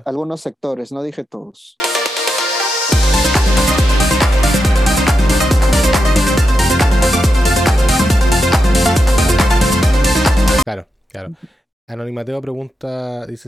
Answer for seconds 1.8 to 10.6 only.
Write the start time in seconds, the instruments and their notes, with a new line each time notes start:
Already playing: riser
1.84 fm bass D#2, analog synth pad D#3 F3 A#3 F4, synth pluck D#4, digital synth lead A#4, supersaw synth A#4, snare, open hi-hat
1.95 fm bass D#2, analog synth pad D#3 F3 A#3 F4, synth pluck A#3, supersaw synth A#4 D5, digital synth lead D5, snare, closed hi-hat
2.06 synth pluck A#3, digital synth lead A#4, supersaw synth A#4, kick, snare, closed hi-hat, high conga
2.16 analog synth pad D#3 F3 A#3 F4, synth pluck D#4, digital synth lead A#4, supersaw synth A#4, snare, open hi-hat
2.27 fm bass D#2, supersaw synth D#4 C5, digital synth lead C5, kick, snare, open hi-hat
2.38 fm bass D#2, analog synth pad D#3 F3 A#3 F4, synth pluck F4, digital synth lead A#4, supersaw synth A#4, snare, closed hi-hat
2.49 supersaw synth A#4
2.60 supersaw synth G4 A#4
2.70 supersaw synth A#4
2.81 supersaw synth A#4
2.92 analog synth pad C3 D#3 G3 D4, synth pluck C4, supersaw synth D#5 G5, digital synth lead G5, kick, closed hi-hat, crash, downlifter, shaker
3.02 analog synth pad C3 D#3 G3 D4, synth pluck D4, supersaw synth C5, digital synth lead C5, closed hi-hat, shaker
3.14 fm bass C2, supersaw synth C5 A5, digital synth lead A5, open hi-hat
3.24 fm bass C2, analog synth pad C3 D#3 G3 D4, synth pluck D#4, digital synth lead C5, supersaw synth C5, closed hi-hat, shaker
3.35 analog synth pad C3 D#3 G3 D4, synth pluck G4, supersaw synth C5 A5, digital synth lead A5, kick, clap, closed hi-hat, shaker
3.46 synth pluck D#4, supersaw synth C5, digital synth lead C5, closed hi-hat, high conga, shaker
3.57 fm bass C2, analog synth pad C3 D#3 G3 D4, synth pluck D4, digital synth lead C5, supersaw synth C5, clap, open hi-hat
3.67 fm bass C2, analog synth pad C3 D#3 G3 D4, synth pluck C4, supersaw synth D#5 C6, digital synth lead C6, closed hi-hat, shaker
3.78 synth pluck C4, supersaw synth C5, digital synth lead C5, kick, closed hi-hat, shaker
3.89 analog synth pad C3 D#3 G3 D4, synth pluck D4, supersaw synth C5, digital synth lead C5, closed hi-hat, shaker
4.00 fm bass C2, supersaw synth D#5 G5, digital synth lead G5, open hi-hat
4.11 fm bass C2, analog synth pad C3 D#3 G3 D4, synth pluck D#4, digital synth lead C5, supersaw synth C5, closed hi-hat, shaker
4.21 analog synth pad C3 D#3 G3 D4, synth pluck G4, supersaw synth D5 F5, digital synth lead F5, kick, clap, open hi-hat, shaker
4.32 synth pluck D#4, supersaw synth C5, digital synth lead C5, closed hi-hat, shaker
4.43 fm bass G1, analog synth pad C3 D#3 G3 D4, synth pluck D4, supersaw synth D5 F5, digital synth lead F5, open hi-hat
4.54 fm bass A#1, synth pluck C4, supersaw synth C5, digital synth lead C5, closed hi-hat, high conga, shaker
4.65 analog synth pad C3 D#3 G3 D4, synth pluck C4, supersaw synth D#5 G5, digital synth lead G5, kick, closed hi-hat, shaker
4.75 analog synth pad C3 D#3 G3 D4, synth pluck D4, supersaw synth C5, digital synth lead C5, closed hi-hat, shaker
4.86 fm bass C2, supersaw synth D#5 G5, digital synth lead G5, open hi-hat
4.97 fm bass C2, analog synth pad C3 D#3 G3 D4, synth pluck D#4, digital synth lead C5, supersaw synth C5, closed hi-hat, shaker
5.08 analog synth pad C3 D#3 G3 D4, synth pluck G4, supersaw synth D5 F5, digital synth lead F5, kick, clap, closed hi-hat, shaker
5.18 synth pluck D#4, supersaw synth C5, digital synth lead C5, closed hi-hat, high conga, shaker
5.29 fm bass C2, analog synth pad C3 D#3 G3 D4, synth pluck D4, supersaw synth C5, digital synth lead C5, open hi-hat
5.40 fm bass C2, analog synth pad C3 D#3 G3 D4, synth pluck C4, supersaw synth C5 D#5, digital synth lead D#5, closed hi-hat, shaker
5.51 synth pluck C4, supersaw synth C5, digital synth lead C5, kick, closed hi-hat, shaker
5.62 analog synth pad C3 D#3 G3 D4, synth pluck D4, supersaw synth C5, digital synth lead C5, clap, open hi-hat, shaker
5.73 fm bass C2, supersaw synth A#4 D5, digital synth lead D5, kick, open hi-hat
5.83 fm bass C2, analog synth pad C3 D#3 G3 D4, synth pluck D#4, supersaw synth C5, digital synth lead C5, closed hi-hat, shaker
5.94 analog synth pad C3 D#3 G3 D4, synth pluck G4, supersaw synth C5, digital synth lead C5, kick, clap, closed hi-hat, high conga, shaker
6.05 synth pluck D#4, supersaw synth C5 D#5, digital synth lead D#5, closed hi-hat, shaker
6.16 fm bass G1, analog synth pad C3 D#3 G3 D4, synth pluck D4, digital synth lead C5, supersaw synth C5, open hi-hat, high conga
6.26 fm bass A#1, synth pluck C4, digital synth lead C5, supersaw synth C5, closed hi-hat, shaker
6.37 analog synth pad C3 F3 A3 F4, synth pluck A3, supersaw synth F5 A5, digital synth lead A5, kick, closed hi-hat, shaker
6.48 analog synth pad C3 F3 A3 F4, synth pluck C4, digital synth lead C5, supersaw synth C5, closed hi-hat, shaker
6.59 fm bass F2, supersaw synth G5 A#5, digital synth lead A#5, open hi-hat
6.70 fm bass F2, analog synth pad C3 F3 A3 F4, synth pluck F4, digital synth lead C5, supersaw synth C5, closed hi-hat, shaker
6.80 analog synth pad C3 F3 A3 F4, synth pluck A4, supersaw synth F5 A5, digital synth lead A5, kick, clap, closed hi-hat, shaker
6.91 synth pluck F4, digital synth lead C5, supersaw synth C5, closed hi-hat, high conga, shaker
7.02 fm bass F2, analog synth pad C3 F3 A3 F4, synth pluck C4, supersaw synth C5, digital synth lead C5, clap, open hi-hat
7.13 fm bass F2, analog synth pad C3 F3 A3 F4, synth pluck A3, supersaw synth F5 D6, digital synth lead D6, closed hi-hat, shaker
7.24 synth pluck A3, digital synth lead C5, supersaw synth C5, kick, closed hi-hat, shaker
7.34 analog synth pad C3 F3 A3 F4, synth pluck C4, digital synth lead C5, supersaw synth C5, closed hi-hat, shaker
7.45 fm bass F2, supersaw synth F5 A5, digital synth lead A5, open hi-hat
7.56 fm bass F2, analog synth pad C3 F3 A3 F4, synth pluck F4, supersaw synth C5, digital synth lead C5, closed hi-hat, shaker
7.66 analog synth pad C3 F3 A3 F4, synth pluck A4, supersaw synth D#5 G5, digital synth lead G5, kick, clap, open hi-hat, shaker
7.78 synth pluck F4, digital synth lead C5, supersaw synth C5, closed hi-hat, shaker
7.88 fm bass F1, analog synth pad C3 F3 A3 F4, synth pluck C4, supersaw synth D#5 G5, digital synth lead G5, open hi-hat
7.99 fm bass D#2, synth pluck A3, supersaw synth C5, digital synth lead C5, closed hi-hat, high conga, shaker
8.10 analog synth pad C3 F3 A3 F4, synth pluck A3, supersaw synth F5 A5, digital synth lead A5, kick, closed hi-hat, shaker
8.21 analog synth pad C3 F3 A3 F4, synth pluck C4, supersaw synth C5, digital synth lead C5, closed hi-hat, shaker
8.32 fm bass F2, supersaw synth F5 A5, digital synth lead A5, open hi-hat
8.42 fm bass F2, analog synth pad C3 F3 A3 F4, synth pluck F4, supersaw synth C5, digital synth lead C5, closed hi-hat, shaker
8.53 analog synth pad C3 F3 A3 F4, supersaw synth D#5 G5, digital synth lead G5, kick, clap, closed hi-hat, shaker
8.64 synth pluck F4, supersaw synth C5, digital synth lead C5, closed hi-hat, high conga, shaker
8.75 fm bass F2, analog synth pad C3 F3 A3 F4, synth pluck C4, digital synth lead C5, supersaw synth C5, open hi-hat
8.85 fm bass F2, analog synth pad C3 F3 A3 F4, synth pluck A3, supersaw synth A4 F5, digital synth lead F5, closed hi-hat, shaker
8.96 synth pluck A3, supersaw synth C5, digital synth lead C5, kick, closed hi-hat, shaker
9.07 analog synth pad C3 F3 A3 F4, synth pluck C4, digital synth lead C5, supersaw synth C5, clap, open hi-hat, shaker
9.18 fm bass F2, supersaw synth D#5 G5, digital synth lead G5, kick, open hi-hat
9.29 fm bass F2, analog synth pad C3 F3 A3 F4, synth pluck F4, supersaw synth C5, digital synth lead C5, closed hi-hat, shaker
9.40 analog synth pad C3 F3 A3 F4, synth pluck A4, supersaw synth C5, digital synth lead C5, kick, clap, closed hi-hat, high conga, shaker
9.50 synth pluck F4, supersaw synth F5 A5, digital synth lead A5, closed hi-hat, shaker
9.61 fm bass F1, analog synth pad C3 F3 A3 F4, synth pluck C4, digital synth lead C5, supersaw synth C5, open hi-hat, high conga
9.72 fm bass F2, synth pluck A3, supersaw synth C5, digital synth lead C5, shaker
9.83 analog synth pad C3 D#3 G3 D4, synth pluck C4, supersaw synth D#5 G5, digital synth lead G5, kick, closed hi-hat, ride, shaker
9.93 analog synth pad C3 D#3 G3 D4, synth pluck D4, supersaw synth C5, digital synth lead C5, closed hi-hat, shaker
10.04 fm bass C2, supersaw synth C5 A5, digital synth lead A5, open hi-hat, ride
10.15 fm bass C2, analog synth pad C3 D#3 G3 D4, synth pluck D#4, supersaw synth C5, digital synth lead C5, closed hi-hat, shaker
10.26 analog synth pad C3 D#3 G3 D4, synth pluck G4, supersaw synth C5 A5, digital synth lead A5, kick, clap, closed hi-hat, ride, shaker
10.37 synth pluck D#4, digital synth lead C5, supersaw synth C5, closed hi-hat, high conga, shaker
10.47 fm bass C2, analog synth pad C3 D#3 G3 D4, synth pluck D4, digital synth lead C5, supersaw synth C5, clap, open hi-hat, ride
10.58 fm bass C2, analog synth pad C3 D#3 G3 D4, synth pluck C4, supersaw synth D#5 C6, digital synth lead C6, closed hi-hat, shaker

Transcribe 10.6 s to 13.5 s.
Claro, claro. Anoni Mateo pregunta, dice,